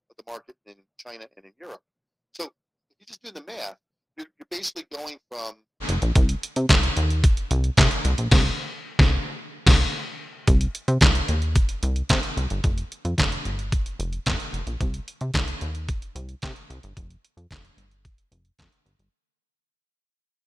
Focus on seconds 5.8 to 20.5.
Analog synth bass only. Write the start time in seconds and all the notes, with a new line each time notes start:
5.89 F1
6.02 A#1
6.15 C2
6.56 C3
6.69 C2
6.97 D#2
7.51 C2
7.78 C3
8.05 C2
8.18 A#1
8.31 C2
8.99 C2
9.66 C2
10.48 C2
10.88 C3
11.01 C2
11.29 D#2
11.83 C2
12.10 C3
12.37 C2
12.51 G1
12.64 F1
13.05 F2
13.18 F1
13.45 G1
13.99 F1
14.26 F2
14.53 F1
14.67 A#1
14.81 C2
15.21 C3
15.34 C2
15.62 D#2
16.15 C2
16.43 C3
16.70 C2
16.84 G1
16.97 F1
17.37 F2
17.51 F1
17.77 G1
18.32 F1
18.59 F2
18.86 G1
18.99 G1